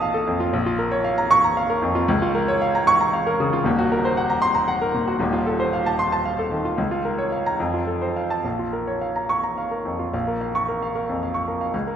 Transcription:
grand piano
Already playing: A#1 F4 A4 D#5 F5 A5 D#6
0.02 F5
0.14 A4
0.27 F2
0.40 F4
0.53 A#1
0.66 F4
0.79 A#4
0.91 C#5
1.04 F5
1.18 A#5
1.31 C#6
1.44 A#5
1.57 F5
1.70 A#4
1.82 F2
1.95 F4
2.08 C#2
2.22 F4
2.35 A#4
2.48 C#5
2.62 F5
2.75 A#5
2.87 C#6
3.01 A#5
3.13 F5
3.27 A#4
3.40 C#3
3.53 F4
3.64 D#1 D#2
3.78 F#4
3.92 A#4
4.05 C5
4.17 F#5
4.30 A#5
4.42 C6
4.55 A#5
4.68 F#5
4.82 A#4
4.94 A#2
5.07 F#4
5.19 D#1 D#2
5.33 F4
5.46 A4
5.60 C5
5.73 F5
5.86 A5
5.99 C6
6.12 A5
6.25 F5
6.39 A4
6.52 D#3
6.65 F4
6.78 C#2
6.91 F4
7.05 A#4
7.18 C#5
7.32 F5
7.46 A#5
7.60 F2
7.74 F4
7.87 A4
8.02 C5
8.16 F5
8.30 A5
8.45 A#1
8.59 F4
8.73 A#4
8.87 C#5
9.01 F5
9.16 A#5
9.29 C#6
9.43 A#5
9.58 F5
9.71 A#4
9.85 F2
9.99 F4
10.13 A#1 F5
10.28 A#4
10.41 F5
10.55 C#6
10.68 A#4
10.82 F5
10.95 A#4
11.09 F2
11.23 F5
11.34 C#6
11.48 A#4
11.61 F5
11.74 C#2 F5
11.87 A#4

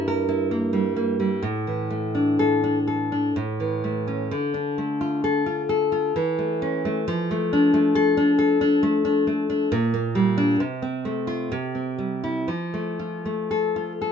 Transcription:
nylon-string guitar
Already playing: G2 G3 A#3 E4
0.08 A#4
0.29 E4
0.51 A#3
0.73 G3
0.96 A#3
1.20 G3
1.42 A2
1.67 E3
1.90 A3
2.15 D4
2.39 A4
2.64 D4
2.87 A4
3.12 D4
3.36 A2
3.60 E3
3.84 A3
4.07 C#4
4.31 D3
4.54 D4
4.78 A3
5.01 F4
5.24 A4
5.46 F4
5.69 A4
5.92 F4
6.16 E3
6.39 A3
6.62 C#4
6.85 A3
7.08 F3
7.31 A3
7.53 D4
7.74 A3
7.95 A4
8.17 D4
8.39 A4
8.61 D4
8.83 A3
9.05 D4
9.27 A3
9.50 D4
9.72 A#2
9.94 A#3
10.15 G3
10.38 D4
10.60 C3
10.82 C4
11.05 A3
11.27 F4
11.52 C3
11.75 C4
11.98 G3
12.24 E4
12.48 F3
12.74 A3
12.99 F4
13.26 A3
13.51 A4
13.76 F4
14.02 A4

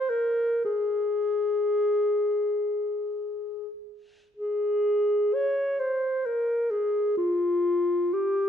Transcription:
clarinet
Already playing: C5
0.09 A#4
0.65 G#4
4.37 G#4
5.34 C#5
5.79 C5
6.26 A#4
6.71 G#4
7.17 F4
8.13 G4

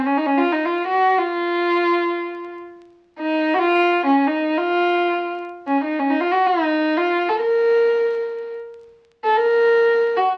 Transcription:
violin
0.06 C#4
0.18 D#4
0.26 C#4
0.37 F4
0.52 D#4
0.65 F4
0.88 F#4
1.18 F4
3.19 D#4
3.54 F#4
3.59 F4
4.06 C#4
4.27 D#4
4.57 F4
5.67 C#4
5.84 D#4
5.99 C#4
6.10 D#4
6.20 F4
6.32 F#4
6.46 D#4
6.97 F4
7.29 A4
7.41 A#4
9.24 A4
9.37 A#4
10.17 F#4

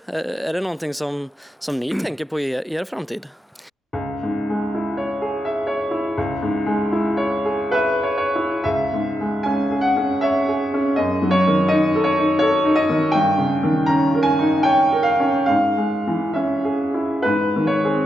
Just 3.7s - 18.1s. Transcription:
upright piano
3.93 C#2
4.23 G#2
4.49 G#3
4.74 E4
4.97 C#5
5.22 G#4
5.45 E5
5.67 C#5
5.91 E4
6.18 C#2
6.42 G#2
6.66 G#3
6.92 E4
7.17 C#5
7.45 G#4
7.71 B4 E5
8.03 C#5
8.17 C#5
8.35 E4
8.64 C#2 E5
8.93 G#2
9.20 G#3
9.43 C#4 G#5
9.71 G#4
9.81 F#5
9.96 C#4
10.21 C#5 E5
10.48 G#4
10.74 C#4
10.96 F#2 D#5
11.22 F#3
11.31 C#5
11.47 D#3
11.68 D#4 D#5
11.95 A4
12.04 C#5
12.18 D#4
12.39 A4 C#5
12.65 D#4
12.75 D#5
12.89 D#3
13.12 G2 G5
13.38 C#3
13.63 D#3
13.86 C#4 A#5
14.14 A#4
14.23 G#5
14.39 D#4
14.63 C#5 G5
14.92 A#4
15.03 F5
15.20 C#4
15.46 G#2 F5
15.77 G#3
16.07 E3
16.33 C#4 E5
16.65 G#4
16.94 E4
17.22 G#2 B4
17.56 D#3
17.67 C#5
17.85 C4 G#4

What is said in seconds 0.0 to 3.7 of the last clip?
Eh, är det någonting som, som ni tänker på i er, er framtid?